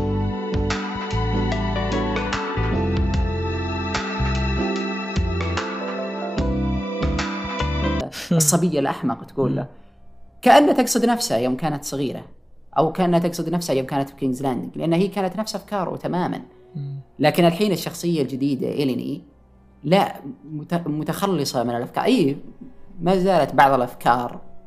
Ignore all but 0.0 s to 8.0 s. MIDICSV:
0, 0, Header, 1, 7, 480
1, 0, Start_track
1, 0, Tempo, 810811
1, 1859, Time_signature, 4, 2, 24, 8
1, 4741, End_track
2, 0, Start_track
2, 0, Title_t, "String section"
2, 0, Program_c, 0, 48
2, 0, Note_on_c, 0, 55, 89
2, 0, Note_on_c, 0, 78, 84
2, 0, Note_on_c, 0, 81, 78
2, 0, Note_on_c, 0, 83, 97
2, 1601, Note_off_c, 0, 55, 0
2, 1601, Note_off_c, 0, 78, 0
2, 1601, Note_off_c, 0, 83, 0
2, 1616, Note_on_c, 0, 67, 84
2, 1617, Note_on_c, 0, 76, 81
2, 1618, Note_on_c, 0, 88, 99
2, 3754, Note_off_c, 0, 81, 0
2, 3756, Note_off_c, 0, 67, 0
2, 3756, Note_off_c, 0, 76, 0
2, 3757, Note_off_c, 0, 88, 0
2, 3776, Note_on_c, 0, 83, 82
2, 3777, Note_on_c, 0, 60, 88
2, 3777, Note_on_c, 0, 76, 83
2, 3777, Note_on_c, 0, 86, 97
2, 4741, Note_off_c, 0, 60, 0
2, 4741, Note_off_c, 0, 76, 0
2, 4741, Note_off_c, 0, 83, 0
2, 4741, Note_off_c, 0, 86, 0
2, 4741, End_track
3, 0, Start_track
3, 0, Title_t, "Clean electric guitar"
3, 0, Program_c, 1, 27
3, 899, Note_on_c, 1, 76, 74
3, 903, Note_on_c, 1, 67, 68
3, 1031, Note_off_c, 1, 76, 0
3, 1033, Note_off_c, 1, 67, 0
3, 1040, Note_on_c, 1, 74, 85
3, 1044, Note_on_c, 1, 66, 76
3, 1135, Note_off_c, 1, 74, 0
3, 1137, Note_off_c, 1, 66, 0
3, 1141, Note_on_c, 1, 73, 88
3, 1144, Note_on_c, 1, 64, 74
3, 1272, Note_off_c, 1, 73, 0
3, 1274, Note_off_c, 1, 64, 0
3, 1280, Note_on_c, 1, 71, 94
3, 1284, Note_on_c, 1, 62, 80
3, 1375, Note_off_c, 1, 71, 0
3, 1377, Note_off_c, 1, 62, 0
3, 1380, Note_on_c, 1, 69, 88
3, 1383, Note_on_c, 1, 61, 70
3, 1511, Note_off_c, 1, 69, 0
3, 1513, Note_off_c, 1, 61, 0
3, 1520, Note_on_c, 1, 67, 83
3, 1523, Note_on_c, 1, 59, 67
3, 1747, Note_off_c, 1, 67, 0
3, 1749, Note_off_c, 1, 59, 0
3, 4500, Note_on_c, 1, 71, 85
3, 4503, Note_on_c, 1, 62, 70
3, 4632, Note_off_c, 1, 71, 0
3, 4633, Note_off_c, 1, 62, 0
3, 4640, Note_on_c, 1, 72, 87
3, 4643, Note_on_c, 1, 64, 73
3, 4735, Note_off_c, 1, 72, 0
3, 4736, Note_off_c, 1, 64, 0
3, 4741, End_track
4, 0, Start_track
4, 0, Title_t, "FM electric piano"
4, 0, Program_c, 2, 5
4, 0, Note_on_c, 2, 55, 105
4, 0, Note_on_c, 2, 59, 105
4, 0, Note_on_c, 2, 62, 97
4, 0, Note_on_c, 2, 66, 106
4, 0, Note_on_c, 2, 69, 118
4, 51, Control_c, 2, 64, 127
4, 230, Note_off_c, 2, 55, 0
4, 234, Note_off_c, 2, 59, 0
4, 237, Note_off_c, 2, 62, 0
4, 241, Note_off_c, 2, 66, 0
4, 244, Note_off_c, 2, 69, 0
4, 307, Note_on_c, 2, 55, 88
4, 313, Note_on_c, 2, 59, 78
4, 320, Note_on_c, 2, 62, 77
4, 325, Note_on_c, 2, 66, 76
4, 333, Note_on_c, 2, 69, 96
4, 682, Note_off_c, 2, 55, 0
4, 685, Note_off_c, 2, 59, 0
4, 689, Note_off_c, 2, 62, 0
4, 692, Note_off_c, 2, 66, 0
4, 695, Note_off_c, 2, 69, 0
4, 784, Note_on_c, 2, 55, 87
4, 790, Note_on_c, 2, 59, 82
4, 798, Note_on_c, 2, 62, 78
4, 804, Note_on_c, 2, 66, 84
4, 810, Note_on_c, 2, 69, 92
4, 1072, Note_off_c, 2, 55, 0
4, 1075, Note_off_c, 2, 59, 0
4, 1079, Note_off_c, 2, 62, 0
4, 1082, Note_off_c, 2, 66, 0
4, 1085, Note_off_c, 2, 69, 0
4, 1124, Note_on_c, 2, 55, 88
4, 1131, Note_on_c, 2, 59, 81
4, 1136, Note_on_c, 2, 62, 85
4, 1142, Note_on_c, 2, 66, 87
4, 1150, Note_on_c, 2, 69, 100
4, 1599, Note_off_c, 2, 55, 0
4, 1606, Note_on_c, 2, 55, 99
4, 1612, Note_on_c, 2, 60, 90
4, 1615, Note_off_c, 2, 59, 0
4, 1617, Note_off_c, 2, 62, 0
4, 1617, Note_on_c, 2, 64, 86
4, 1620, Note_off_c, 2, 66, 0
4, 1623, Note_off_c, 2, 69, 0
4, 1624, Note_on_c, 2, 65, 88
4, 1625, Control_c, 2, 64, 0
4, 1630, Note_on_c, 2, 69, 100
4, 1746, Control_c, 2, 64, 127
4, 2390, Note_off_c, 2, 55, 0
4, 2394, Note_off_c, 2, 60, 0
4, 2396, Note_off_c, 2, 64, 0
4, 2400, Note_off_c, 2, 65, 0
4, 2403, Note_off_c, 2, 69, 0
4, 2705, Note_on_c, 2, 55, 88
4, 2711, Note_on_c, 2, 60, 80
4, 2717, Note_on_c, 2, 64, 80
4, 2724, Note_on_c, 2, 65, 81
4, 2730, Note_on_c, 2, 67, 93
4, 2993, Note_off_c, 2, 55, 0
4, 2995, Note_off_c, 2, 60, 0
4, 2998, Note_off_c, 2, 64, 0
4, 3002, Note_off_c, 2, 65, 0
4, 3005, Note_off_c, 2, 67, 0
4, 3198, Note_on_c, 2, 71, 68
4, 3201, Note_on_c, 2, 67, 59
4, 3294, Note_off_c, 2, 71, 0
4, 3295, Note_off_c, 2, 67, 0
4, 3297, Note_on_c, 2, 72, 72
4, 3301, Note_on_c, 2, 69, 62
4, 3430, Note_off_c, 2, 72, 0
4, 3432, Note_off_c, 2, 69, 0
4, 3439, Note_on_c, 2, 74, 76
4, 3442, Note_on_c, 2, 71, 65
4, 3534, Note_off_c, 2, 74, 0
4, 3536, Note_off_c, 2, 71, 0
4, 3541, Note_on_c, 2, 76, 73
4, 3544, Note_on_c, 2, 72, 64
4, 3672, Note_off_c, 2, 76, 0
4, 3674, Note_off_c, 2, 72, 0
4, 3680, Note_on_c, 2, 77, 68
4, 3683, Note_on_c, 2, 74, 56
4, 3769, Note_on_c, 2, 55, 107
4, 3775, Note_on_c, 2, 60, 101
4, 3782, Note_on_c, 2, 62, 104
4, 3787, Control_c, 2, 64, 0
4, 3787, Note_on_c, 2, 64, 101
4, 3794, Note_on_c, 2, 71, 121
4, 3895, Control_c, 2, 64, 127
4, 3907, Note_off_c, 2, 77, 0
4, 3909, Note_off_c, 2, 74, 0
4, 4070, Note_off_c, 2, 55, 0
4, 4074, Note_off_c, 2, 60, 0
4, 4077, Note_off_c, 2, 62, 0
4, 4080, Note_off_c, 2, 64, 0
4, 4083, Note_off_c, 2, 71, 0
4, 4146, Note_on_c, 2, 55, 89
4, 4153, Note_on_c, 2, 60, 82
4, 4158, Note_on_c, 2, 62, 80
4, 4165, Note_on_c, 2, 64, 81
4, 4172, Note_on_c, 2, 71, 89
4, 4522, Note_off_c, 2, 55, 0
4, 4525, Note_off_c, 2, 60, 0
4, 4528, Note_off_c, 2, 62, 0
4, 4531, Note_off_c, 2, 64, 0
4, 4535, Note_off_c, 2, 71, 0
4, 4630, Note_on_c, 2, 55, 88
4, 4635, Note_on_c, 2, 60, 81
4, 4641, Note_on_c, 2, 62, 82
4, 4647, Note_on_c, 2, 64, 81
4, 4654, Note_on_c, 2, 71, 96
4, 4741, Note_off_c, 2, 55, 0
4, 4741, Note_off_c, 2, 60, 0
4, 4741, Note_off_c, 2, 62, 0
4, 4741, Note_off_c, 2, 64, 0
4, 4741, Note_off_c, 2, 71, 0
4, 4741, End_track
5, 0, Start_track
5, 0, Title_t, "Fingered electric bass"
5, 0, Program_c, 3, 33
5, 0, Note_on_c, 3, 31, 116
5, 157, Note_off_c, 3, 31, 0
5, 321, Note_on_c, 3, 31, 97
5, 411, Note_off_c, 3, 31, 0
5, 664, Note_on_c, 3, 33, 97
5, 1358, Note_off_c, 3, 33, 0
5, 1520, Note_on_c, 3, 33, 92
5, 1610, Note_off_c, 3, 33, 0
5, 1619, Note_on_c, 3, 29, 103
5, 2315, Note_off_c, 3, 29, 0
5, 2482, Note_on_c, 3, 36, 92
5, 2698, Note_off_c, 3, 36, 0
5, 3060, Note_on_c, 3, 41, 98
5, 3278, Note_off_c, 3, 41, 0
5, 3780, Note_on_c, 3, 36, 113
5, 3998, Note_off_c, 3, 36, 0
5, 4161, Note_on_c, 3, 38, 103
5, 4251, Note_off_c, 3, 38, 0
5, 4503, Note_on_c, 3, 38, 89
5, 4741, Note_off_c, 3, 38, 0
5, 4741, End_track
6, 0, Start_track
6, 0, Title_t, "Muted fingered electric bass strokes"
6, 561, Note_on_c, 9, 29, 45
6, 620, Note_off_c, 9, 29, 0
6, 1381, Note_on_c, 9, 29, 49
6, 1440, Note_off_c, 9, 29, 0
6, 2342, Note_on_c, 9, 29, 54
6, 2401, Note_off_c, 9, 29, 0
6, 4403, Note_on_c, 9, 29, 46
6, 4462, Note_off_c, 9, 29, 0
6, 4741, End_track
7, 0, Start_track
7, 0, Title_t, "Drums"
7, 320, Note_on_c, 9, 36, 86
7, 379, Note_off_c, 9, 36, 0
7, 415, Note_on_c, 9, 42, 65
7, 420, Note_on_c, 9, 39, 115
7, 474, Note_off_c, 9, 42, 0
7, 479, Note_off_c, 9, 39, 0
7, 655, Note_on_c, 9, 42, 63
7, 714, Note_off_c, 9, 42, 0
7, 899, Note_on_c, 9, 42, 70
7, 958, Note_off_c, 9, 42, 0
7, 1135, Note_on_c, 9, 42, 66
7, 1195, Note_off_c, 9, 42, 0
7, 1280, Note_on_c, 9, 37, 95
7, 1340, Note_off_c, 9, 37, 0
7, 1380, Note_on_c, 9, 39, 111
7, 1383, Note_on_c, 9, 42, 70
7, 1440, Note_off_c, 9, 39, 0
7, 1442, Note_off_c, 9, 42, 0
7, 1757, Note_on_c, 9, 36, 100
7, 1816, Note_off_c, 9, 36, 0
7, 1857, Note_on_c, 9, 42, 72
7, 1858, Note_on_c, 9, 36, 119
7, 1917, Note_off_c, 9, 36, 0
7, 1917, Note_off_c, 9, 42, 0
7, 2335, Note_on_c, 9, 42, 64
7, 2340, Note_on_c, 9, 39, 113
7, 2394, Note_off_c, 9, 42, 0
7, 2399, Note_off_c, 9, 39, 0
7, 2575, Note_on_c, 9, 42, 60
7, 2634, Note_off_c, 9, 42, 0
7, 2817, Note_on_c, 9, 42, 71
7, 2876, Note_off_c, 9, 42, 0
7, 3054, Note_on_c, 9, 42, 64
7, 3058, Note_on_c, 9, 36, 93
7, 3114, Note_off_c, 9, 42, 0
7, 3117, Note_off_c, 9, 36, 0
7, 3201, Note_on_c, 9, 37, 99
7, 3260, Note_off_c, 9, 37, 0
7, 3302, Note_on_c, 9, 39, 109
7, 3304, Note_on_c, 9, 42, 74
7, 3361, Note_off_c, 9, 39, 0
7, 3363, Note_off_c, 9, 42, 0
7, 3779, Note_on_c, 9, 36, 114
7, 3779, Note_on_c, 9, 42, 78
7, 3838, Note_off_c, 9, 36, 0
7, 3838, Note_off_c, 9, 42, 0
7, 4159, Note_on_c, 9, 36, 87
7, 4161, Note_on_c, 9, 37, 64
7, 4218, Note_off_c, 9, 36, 0
7, 4221, Note_off_c, 9, 37, 0
7, 4254, Note_on_c, 9, 42, 65
7, 4258, Note_on_c, 9, 39, 113
7, 4313, Note_off_c, 9, 42, 0
7, 4318, Note_off_c, 9, 39, 0
7, 4495, Note_on_c, 9, 42, 63
7, 4554, Note_off_c, 9, 42, 0
7, 4741, End_track
0, 0, End_of_file